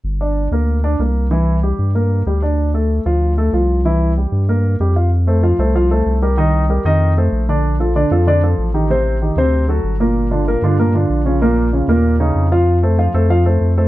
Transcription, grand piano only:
X:1
M:4/4
L:1/8
Q:1/4=190
K:F
V:1 name="Grand piano"
z [Dd]2 [B,B]2 [Dd] [B,B]2 | [E,E]2 [G,G]2 [B,B]2 [G,G] [Dd]- | [Dd] [A,A]2 [F,F]2 [A,A] [F,F]2 | [E,E]2 [G,G]2 [B,B]2 [G,G] [Ff] |
z [A,Ac] [F,Ff] [A,Ac] [F,Ff] [A,Ac]2 [G,GB] | [_E,_E_e]2 [G,GB] [E,Ee]2 [A,Ac]2 [D,Dd]- | [D,Dd] [F,FA] [D,Dd] [F,FA] [D,Dd] [F,FA]2 [_E,_EG] | [C,Cc]2 [_E,_EG] [C,Cc]2 [^F,^FA]2 [B,,B,B]- |
[B,,B,B] [D,DF] [B,,B,B] [D,DF] [B,,B,B] [D,DF]2 [_D,_DF] | [B,,B,B]2 [_D,_DF] [B,,B,B]2 [D,D_E]2 [F,Ff]- | [F,Ff] [A,Ac] [F,Ff] [A,Ac] [F,Ff] [A,Ac]2 [A,Ac] |]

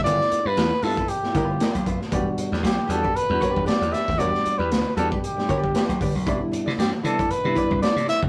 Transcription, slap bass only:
X:1
M:4/4
L:1/16
Q:"Swing 16ths" 1/4=116
K:Em
V:1 name="Slap bass" clef=bass
G,,, z2 G,, E,, z G,, z3 G,,,2 z B,,,2 z | E,,, z2 E,, B,,, z E,, z2 E,, z E,,, z E,, z ^D,,, | E,,, z2 E,, D,, z E,, z3 G,,,2 z B,,, G,,, B,,, | C,, z2 C, G,, z C, z2 C, z C,, z C, z F,,, |]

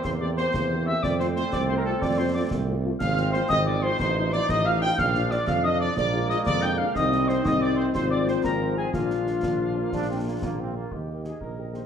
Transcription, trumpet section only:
X:1
M:6/8
L:1/16
Q:3/8=121
K:Fmix
V:1 name="Trumpet section"
c2 d2 c6 =e2 | d2 c2 c2 d2 c B A2 | d2 c2 d2 z6 | [K:Bbmix] f4 c2 e2 d2 c2 |
c4 d2 e2 f2 g2 | f4 d2 f2 e2 d2 | d4 e2 d2 g2 f2 | e4 c2 e2 d2 c2 |
c2 d2 c2 B4 A2 | F12- | F8- F2 F2 | G4 A2 B4 c2 |]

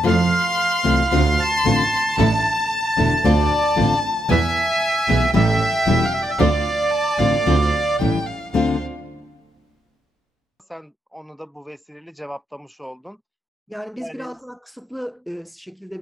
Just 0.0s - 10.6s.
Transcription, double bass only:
X:1
M:4/4
L:1/8
Q:1/4=113
K:Dm
V:1 name="Double bass" clef=bass
F,, z2 C,, D,, z A,,, z | A,,, z2 E,,, D,, z A,,, z | E,, z2 =B,,, A,,, z E,,, z | D,, z2 A,,, D,, z A,,, z |
D,, z6 z |]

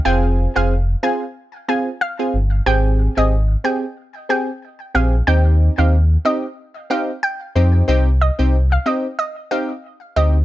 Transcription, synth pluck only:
X:1
M:4/4
L:1/16
Q:"Swing 16ths" 1/4=92
K:Cm
V:1 name="Synth pluck"
g z2 f z2 a z3 a z f3 z | g z2 e z2 g z3 g z3 f z | g z2 f z2 e z3 f z g3 z | z2 e z2 f e z e z f z3 e z |]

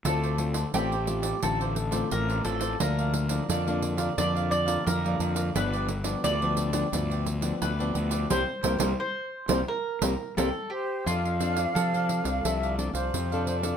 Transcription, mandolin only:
X:1
M:4/4
L:1/8
Q:1/4=87
K:F
V:1 name="Mandolin"
A2 G2 A2 B A | B4 d d B2 | =B2 d4 B2 | c2 c2 B2 A G |
F2 A6 |]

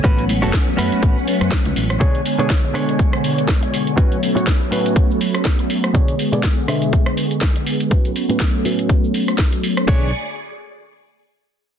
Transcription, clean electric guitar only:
X:1
M:4/4
L:1/16
Q:"Swing 16ths" 1/4=122
K:Bdor
V:1 name="Clean electric guitar"
[CFB]2 z [CFA] z2 [CFB]3 z6 z | [B,,DGc]2 z [B,,DGc] z2 [B,,DGc]3 z6 z | [A,,CFB]2 z [A,,CFc] z2 [A,,CFB]3 z6 z | [B,,DGc]2 z [B,,DGd] z2 [B,,DGe]3 z6 z |
[A,,CFB]2 z [A,,CFB] z2 [A,,CFB]3 z6 z | [DGc]2 z12 z2 |]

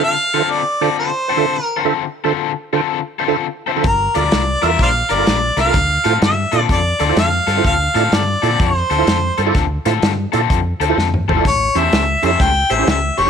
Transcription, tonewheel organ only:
X:1
M:4/4
L:1/16
Q:"Swing" 1/4=126
K:Dm
V:1 name="Tonewheel organ"
z2 [D,FAce] z3 [D,FAcd] z3 [cg] [D,FAce] z2 [cf] [D,FAce] | z2 [D,FAce] z3 [D,FAcg] z3 [ce] [D,FAce] z2 [ce] [D,FAce] | z2 [FABd] z3 [FABe] z3 [Bd] [FABf] z2 [Be] [FABe] | z2 [EFAc] z3 [EFAd] z3 [Ad] [EFAc] z2 [Ac] [EFAc] |
z2 [EFAd] z3 [EFAd] z3 [Ac] [EFAc] z2 [Ac] [EFAd] | z2 [EFAc] z3 [EFAd] z3 [Ac] [EFAc] z2 [Ac] [EFAd] | z2 [^CEG^B] z3 [CEGA] z3 [GB] [CEGB] z2 [GB] [CEG] |]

